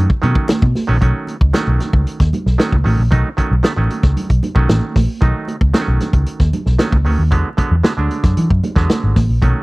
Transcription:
0.10 kick
0.22 picked electric bass B2, clav D#3 F#3 A3 C#4, closed hi-hat, muted conga, low conga
0.35 kick
0.49 snare, clap, closed hi-hat, high conga
0.62 picked electric bass B2, kick
0.75 snare, open hi-hat, high conga
0.87 picked electric bass A#1, clav D#3 F#3 A3 C#4
1.01 picked electric bass B1, clav D#3 F#3 A3 C#4, kick, closed hi-hat
1.27 closed hi-hat, muted conga
1.41 picked electric bass C#2, kick
1.53 clav D#3 F#3 A3 C#4, snare, closed hi-hat, high conga
1.68 picked electric bass B1
1.80 snare, closed hi-hat, muted conga, low conga
1.93 picked electric bass C#2, kick
2.07 closed hi-hat
2.20 picked electric bass D#2, kick, snare, closed hi-hat
2.33 closed hi-hat, muted conga, low conga
2.46 picked electric bass B1, snare
2.58 clav D#3 F#3 A3 C#4, snare, closed hi-hat, high conga
2.72 picked electric bass C#2, kick
2.84 picked electric bass A1, clav D#3 F#3 A3 C#4, open hi-hat, high conga
2.98 picked electric bass A#1
3.11 picked electric bass B1, clav D#3 F#3 A3 D#4, kick, closed hi-hat
3.37 clav D#3 F#3 A3 C#4, kick, closed hi-hat
3.51 picked electric bass B1
3.63 clav D#3 F#3 A3 B3, snare, closed hi-hat, high conga
3.77 picked electric bass A1, clav D#3 F#3 A3 C#4
3.90 closed hi-hat, muted conga
4.03 picked electric bass C#2, kick, snare
4.17 closed hi-hat, low conga
4.30 picked electric bass B1, kick, closed hi-hat
4.43 closed hi-hat, muted conga, low conga
4.55 picked electric bass B1, clav D#3 F#3 A3 C#4, kick
4.69 picked electric bass A1, snare, closed hi-hat, high conga
4.96 picked electric bass A#1, kick, snare, open hi-hat, high conga
5.21 picked electric bass B1, clav D#3 F#3 A3 D#4, kick, closed hi-hat
5.48 closed hi-hat, muted conga
5.61 picked electric bass C#2, kick
5.74 clav D#3 F#3 A3 C4, snare, closed hi-hat, high conga
5.81 clav C#4
5.88 picked electric bass B1
6.00 snare, closed hi-hat, muted conga, low conga
6.13 picked electric bass C#2, kick, closed hi-hat
6.26 closed hi-hat
6.40 picked electric bass D#2, kick, snare
6.53 closed hi-hat, muted conga, low conga
6.66 picked electric bass B1, snare
6.78 clav D#3 F#3 A3 C#4, snare, closed hi-hat, high conga
6.92 picked electric bass C#2, kick
7.05 picked electric bass D2, clav D#3 F#3 A3 C#4, open hi-hat, high conga
7.19 picked electric bass D#2
7.31 picked electric bass E2, clav D3 F#3 G#3 B3, kick, closed hi-hat
7.57 clav D3 F#3 G#3 B3, kick, closed hi-hat, muted conga
7.72 picked electric bass E2
7.83 clav D3 F#3 G#3 B3, snare, closed hi-hat, high conga
7.97 picked electric bass D2, clav D3 F#3 G#3 D4
8.11 closed hi-hat, muted conga
8.23 picked electric bass F#2, kick, snare, closed hi-hat
8.37 picked electric bass E3, closed hi-hat, low conga
8.50 picked electric bass F#2, kick
8.64 closed hi-hat, muted conga, low conga
8.76 picked electric bass E2, clav D3 F#3 G#3 B3, kick, snare
8.89 snare, closed hi-hat, high conga
9.03 picked electric bass G#1, high conga
9.16 picked electric bass A1, kick, snare, open hi-hat, high conga
9.29 picked electric bass A#1
9.42 picked electric bass B1, clav D#3 F#3 A3 C#4, kick, closed hi-hat

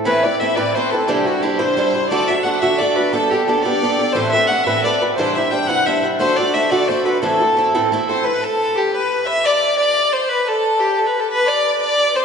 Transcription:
0.05 steel-string acoustic guitar A2 E3 A3 C4 E4 B4, fiddle B4
0.23 steel-string acoustic guitar A3 C4 E4 B4, fiddle D5
0.40 steel-string acoustic guitar A3 C4 E4 B4, fiddle E5
0.55 steel-string acoustic guitar A2 E3 A3 C4 E4 B4, fiddle D5
0.75 steel-string acoustic guitar A3 C4 E4 B4, fiddle C5
0.90 steel-string acoustic guitar A3 C4 E4 B4, fiddle A4
1.07 steel-string acoustic guitar C3 E3 G3 D4 E4 C5, fiddle G4
1.25 steel-string acoustic guitar G3 D4 E4 C5, fiddle F#4
1.41 steel-string acoustic guitar G3 D4 E4 C5, fiddle G4
1.58 steel-string acoustic guitar C3 E3 G3 D4 E4 C5, fiddle C5
1.77 steel-string acoustic guitar G3 D4 E4 C5
1.94 steel-string acoustic guitar G3 D4 E4 C5
2.09 steel-string acoustic guitar D3 A3 D4 F#4 A4, fiddle D5
2.28 steel-string acoustic guitar D4 F#4 A4, fiddle E5
2.43 steel-string acoustic guitar A3 D4 F#4 A4, fiddle F#5
2.61 steel-string acoustic guitar D3 A3 D4 F#4 A4, fiddle E5
2.78 steel-string acoustic guitar A3 D4 F#4 A4, fiddle D5
2.96 steel-string acoustic guitar D4 F#4 A4, fiddle B4
3.12 steel-string acoustic guitar G3 B3 D4 G4 A4, fiddle A4
3.31 steel-string acoustic guitar D4 G4 A4, fiddle G4
3.47 steel-string acoustic guitar B3 D4 G4 A4, fiddle A4
3.62 steel-string acoustic guitar B3 D4 G4 A4, fiddle D5
3.66 steel-string acoustic guitar G3
3.82 steel-string acoustic guitar B3 D4 G4 A4
3.99 steel-string acoustic guitar D4 G4 A4
4.13 steel-string acoustic guitar A2 E3 A3 C4 A4 B4, fiddle C5
4.31 steel-string acoustic guitar C4 A4 B4, fiddle E5
4.35 steel-string acoustic guitar A3
4.47 steel-string acoustic guitar A3 C4, fiddle F#5
4.51 steel-string acoustic guitar A4 B4
4.64 steel-string acoustic guitar A2 E3 A3 C4 A4 B4, fiddle E5
4.81 steel-string acoustic guitar A3 C4, fiddle D5 E5
4.85 steel-string acoustic guitar A4 B4
5.02 steel-string acoustic guitar A3 C4 A4 B4
5.15 steel-string acoustic guitar C3 E3 G3 D4 E4 C5, fiddle C5
5.34 steel-string acoustic guitar D4 E4 C5, fiddle E5
5.39 steel-string acoustic guitar G3
5.51 steel-string acoustic guitar G3 D4 E4 C5, fiddle G5
5.67 steel-string acoustic guitar C3 E3 G3 D4 E4 C5, fiddle F#5
5.86 steel-string acoustic guitar G3 D4 E4 C5, fiddle E5
6.03 steel-string acoustic guitar G3 D4 E4 C5
6.19 steel-string acoustic guitar D3 A3 D4 F#4 A4, fiddle C5
6.36 steel-string acoustic guitar D4 F#4 A4, fiddle D5
6.54 steel-string acoustic guitar A3 D4 F#4 A4, fiddle E5
6.70 steel-string acoustic guitar D3 A3 D4 F#4 A4, fiddle D5
6.88 steel-string acoustic guitar A3 D4 F#4 A4, fiddle C5
7.05 steel-string acoustic guitar D4 F#4 A4, fiddle B4
7.22 steel-string acoustic guitar A2 E3 A3 C4 E4 A4, fiddle A4
7.40 steel-string acoustic guitar A3 C4 E4 A4
7.57 steel-string acoustic guitar A3 C4 E4 A4
7.75 steel-string acoustic guitar A2 E3 A3 C4 E4 A4
7.92 steel-string acoustic guitar A3 C4 E4 A4
8.08 steel-string acoustic guitar A3 C4 E4 A4, fiddle C5
8.24 fiddle B4
8.41 fiddle A4
8.58 fiddle A4
8.75 fiddle G4
8.93 fiddle B4
9.25 fiddle E5
9.44 fiddle D5
9.76 fiddle D5
10.12 fiddle C5
10.29 fiddle B4
10.46 fiddle A4
10.79 fiddle G4
10.96 fiddle A4
11.06 fiddle B4
11.18 fiddle A4
11.29 fiddle B4
11.46 fiddle D5
11.79 fiddle D5
12.13 fiddle C5

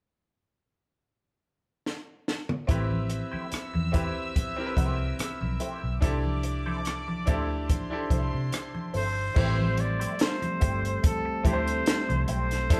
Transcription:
1.86 snare
2.28 snare
2.49 mid tom
2.67 fingered electric bass A1, clean electric guitar A3 E4 G4 C5, grand piano C4 E4 G4 B4, string section E5 E6, kick, closed hi-hat
2.91 high conga
3.10 muted clean electric guitar stroke, closed hi-hat
3.32 clean electric guitar A3 E4 G4 C5, muted fingered electric bass stroke, high conga
3.51 muted clean electric guitar stroke, muted fingered electric bass stroke, cross-stick, closed hi-hat, muted conga
3.74 fingered electric bass E2, muted clean electric guitar stroke, muted conga, high conga
3.92 clean electric guitar A3 E4 G4 C5, grand piano C4 E4 G4 B4, kick, closed hi-hat
4.35 muted clean electric guitar stroke, kick, closed hi-hat, high conga, low conga
4.56 grand piano C4 E4 G4 A#4, muted clean electric guitar stroke, muted conga
4.66 grand piano B4
4.77 fingered electric bass C2, clean electric guitar A3 E4 G4 C5, kick, closed hi-hat, high conga
4.99 muted clean electric guitar stroke
5.18 muted clean electric guitar stroke, muted fingered electric bass stroke, cross-stick, closed hi-hat, muted conga
5.41 fingered electric bass B1, muted clean electric guitar stroke, high conga, low conga
5.60 clean electric guitar A3 E4 G4 C5, closed hi-hat
5.83 fingered electric bass B1, muted clean electric guitar stroke
6.01 fingered electric bass C2, clean electric guitar C4 E4 A4 C5, grand piano D4 E4 G4 A4, string section D5 D6, kick, closed hi-hat
6.25 high conga
6.43 muted clean electric guitar stroke, closed hi-hat
6.66 clean electric guitar C4 E4 A4 C5, high conga
6.85 muted clean electric guitar stroke, cross-stick, closed hi-hat, muted conga
7.08 muted clean electric guitar stroke, muted conga, high conga
7.26 fingered electric bass D2, clean electric guitar C4 E4 A4 C5, grand piano D4 E4 G4 A4, kick, closed hi-hat
7.50 muted clean electric guitar stroke
7.69 string section C5 C6, muted clean electric guitar stroke, kick, closed hi-hat, muted conga, high conga, low conga
7.90 grand piano D4 E4 G4 A4, muted clean electric guitar stroke, muted conga
8.10 fingered electric bass C2, clean electric guitar C4 E4 A4 C5, kick, closed hi-hat, high conga
8.33 fingered electric bass C3, muted clean electric guitar stroke
8.52 muted clean electric guitar stroke, cross-stick, closed hi-hat, muted conga
8.75 muted clean electric guitar stroke, muted conga, high conga, low conga
8.94 fingered electric bass G1, clean electric guitar C4 E4 A4 C5, flugelhorn C5, open hi-hat
9.17 muted clean electric guitar stroke
9.34 fingered electric bass A1, french horn section G3 A3 C4, clean electric guitar A3 E4 G4 C5, grand piano C4 E4 G4 C5, kick, crash, muted conga
9.59 muted conga, high conga
9.77 flugelhorn D5, muted clean electric guitar stroke, closed hi-hat
10.00 clean electric guitar A3 E4 G4 C5, closed hi-hat, high conga
10.19 flugelhorn C5, muted clean electric guitar stroke, snare, closed hi-hat
10.42 muted clean electric guitar stroke, closed hi-hat, high conga, low conga
10.60 fingered electric bass G1, clean electric guitar A3 E4 G4 C5, kick, closed hi-hat
10.84 muted clean electric guitar stroke, closed hi-hat
11.03 flugelhorn A4, muted clean electric guitar stroke, kick, closed hi-hat, high conga, low conga
11.25 muted clean electric guitar stroke
11.43 fingered electric bass D2, clean electric guitar A3 E4 G4 C5, grand piano C4 E4 G4 A4, kick, closed hi-hat, high conga
11.48 flugelhorn C5
11.53 grand piano C5
11.67 muted clean electric guitar stroke, closed hi-hat
11.86 muted clean electric guitar stroke, snare, closed hi-hat
12.09 fingered electric bass C2, muted clean electric guitar stroke, closed hi-hat, high conga, low conga
12.28 fingered electric bass B1, clean electric guitar A3 E4 G4 C5, flugelhorn C5, closed hi-hat
12.50 muted clean electric guitar stroke, snare, closed hi-hat
12.69 fingered electric bass C2, french horn section G3 A3 C4 E4, clean electric guitar C4 E4 A4 C5, grand piano D4 E4 G4 A4, kick, closed hi-hat

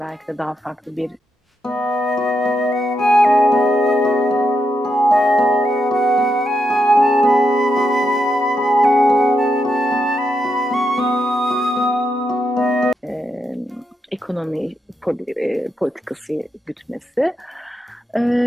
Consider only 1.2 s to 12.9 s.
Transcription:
1.64 hammered dulcimer B3, flute D#5
2.17 hammered dulcimer F#4
2.45 hammered dulcimer B3
2.72 flute F#5
2.98 hammered dulcimer G#4, flute G#5
3.24 hammered dulcimer C#4, flute D#5
3.51 hammered dulcimer B3, flute D#5
4.05 hammered dulcimer F#4
4.31 hammered dulcimer B3
4.85 hammered dulcimer G#4
5.11 hammered dulcimer C#4, flute D#5
5.38 hammered dulcimer B3
5.65 flute F#5
5.91 hammered dulcimer F#4, flute F#5
6.17 hammered dulcimer B3
6.46 flute G#5
6.70 hammered dulcimer G#4
6.97 hammered dulcimer C#4, flute A5
7.23 hammered dulcimer B3, flute B5
7.76 hammered dulcimer F#4
8.03 hammered dulcimer B3
8.57 hammered dulcimer G#4
8.83 hammered dulcimer C#4, flute F#5
9.09 hammered dulcimer B3
9.37 flute A5
9.65 hammered dulcimer F#4, flute A5
9.91 hammered dulcimer B3
10.18 flute B5
10.44 hammered dulcimer F#4
10.71 hammered dulcimer B3, flute C#6
10.97 hammered dulcimer B3, flute D#6
11.50 hammered dulcimer F#4
11.76 hammered dulcimer B3
12.29 hammered dulcimer F#4
12.56 hammered dulcimer B3, flute D#5
12.82 hammered dulcimer B3

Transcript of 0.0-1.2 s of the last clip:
belki de daha farklı bir